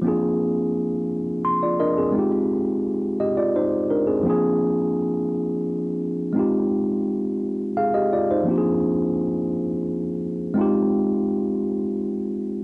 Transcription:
\new Staff \with { instrumentName = "Tine electric piano" } { \time 6/8 \key f \dorian \tempo 4. = 57 << { r2 c'''16 <f' d''>16 <d' bes' ees''>16 <c' aes'>16~ | <c' aes'>16 r4 r16 <g' ees''>16 <f' d''>16 <ees' c''>8 <d' bes'>16 <c' aes'>16~ | <c' aes'>16 r2 r8. | r2 <aes' f''>16 <g' ees''>16 <f' d''>16 <ees' c''>16~ |
<ees' c''>16 r2 r8. | r2. | } \\ { <f bes c' d' f' aes'>2. | <aes c' ees' f' g'>2. | <f bes c' d' f' aes'>2. | <aes c' ees' f' g'>2. |
<f bes c' d' f' g' aes'>2. | <aes c' ees' f' g'>2. | } >> }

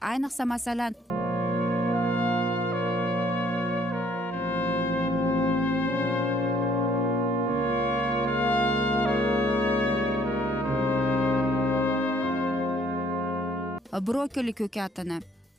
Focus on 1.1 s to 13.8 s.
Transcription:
<<
  \new Staff \with { instrumentName = "Cornet" } { \time 4/4 \key bes \minor \tempo 4 = 76 des''4 f''4 des''4. bes'8 | c''4 c''2~ c''8 r8 | \key aes \major des''4 f''4 des''4. bes'8 | c''4 c''2~ c''8 r8 | }
  \new Staff \with { instrumentName = "Trumpet" } { \time 4/4 \key bes \minor f'1~ | f'4. r8 f'2~ | \key aes \major f'2 ees'2~ | ees'2 f'2 | }
  \new Staff \with { instrumentName = "French horn" } { \time 4/4 \key bes \minor bes2.~ bes8 r8 | c'2 des'2 | \key aes \major bes1 | c'2.~ c'8 r8 | }
  \new Staff \with { instrumentName = "Trombone" } { \clef bass \time 4/4 \key bes \minor f1~ | f4. r8 bes2~ | \key aes \major bes4 aes2 g4 | aes1 | }
  \new Staff \with { instrumentName = "Tuba" } { \clef bass \time 4/4 \key bes \minor bes,,2.~ bes,,8 r8 | a,,2 bes,,2 | \key aes \major des,1 | c,4. r8 f,2 | }
>>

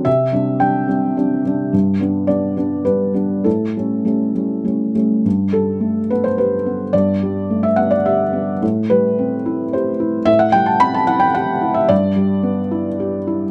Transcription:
<<
  \new Staff \with { instrumentName = "Felt piano" } { \time 3/4 \key g \major \tempo 4 = 107 e''4 g''4 r4 | r4 d''4 b'4 | a'2~ a'8 r8 | r8 a'4 b'16 c''16 b'4 |
d''4~ d''16 e''16 fis''16 d''16 e''4 | r8 b'4. c''4 | e''16 fis''16 g''16 a''16 b''16 a''16 fis''16 g''16 fis''8. e''16 | d''2. | }
  \new Staff \with { instrumentName = "Felt piano" } { \time 3/4 \key g \major c8 <g c' d'>8 <g c' d'>8 <g c' d'>8 <g c' d'>8 <g c' d'>8 | g,8 <g b d'>8 <g b d'>8 <g b d'>8 <g b d'>8 <g b d'>8 | a,8 <g a cis'>8 <g a cis'>8 <g a cis'>8 <g a cis'>8 <g a cis'>8 | g,8 g8 a8 b8 g'8 b8 |
g,8 g8 a8 b8 g'8 b8 | a,8 g8 c'8 e'8 g'8 e'8 | a,8 g8 c'8 e'8 g'8 e'8 | g,8 g8 b8 e'8 g'8 e'8 | }
>>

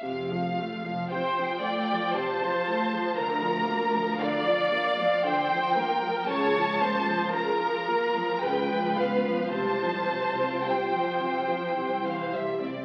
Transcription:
<<
  \new Staff \with { instrumentName = "Violin section" } { \time 3/4 \key f \major \tempo 4 = 57 f''4 g''4 a''4 | bes''4 f''8 f''8 g''4 | a''4 bes''4 g''8 f''8 | a''4 g''4~ g''16 f''16 e''16 d''16 | }
  \new Staff \with { instrumentName = "Violin section" } { \time 3/4 \key f \major r4 c''8 d''8 c''4 | bes'4 d''4 c''8 bes'8 | des''8 c''8 bes'4 ces''4 | c''2~ c''8 r8 | }
  \new Staff \with { instrumentName = "Viola section" } { \clef bass \time 3/4 \key f \major << { f'2.~ | f'2. | f'2.~ | f'2 e'4 | } \\ { c16 f16 a16 f16 c16 f16 a16 f16 c16 f16 a16 f16 | d16 f16 bes16 f16 d16 f16 bes16 f16 d16 f16 bes16 f16 | des16 f16 bes16 f16 des16 f16 bes16 f16 des16 f16 ces'16 f16 | c16 f16 g16 c'16 g16 f16 c16 f16 c16 e16 g16 c'16 | } >> }
  \new Staff \with { instrumentName = "Cello section" } { \clef bass \time 3/4 \key f \major f,4 r2 | d,4 r2 | des,4 r4 des,4 | c,4 r4 c,4 | }
  \new Staff \with { instrumentName = "Double bass section" } { \clef bass \time 3/4 \key f \major f,,4 r2 | d,4 r2 | des,4 r4 des,4 | c,4 r4 c,4 | }
>>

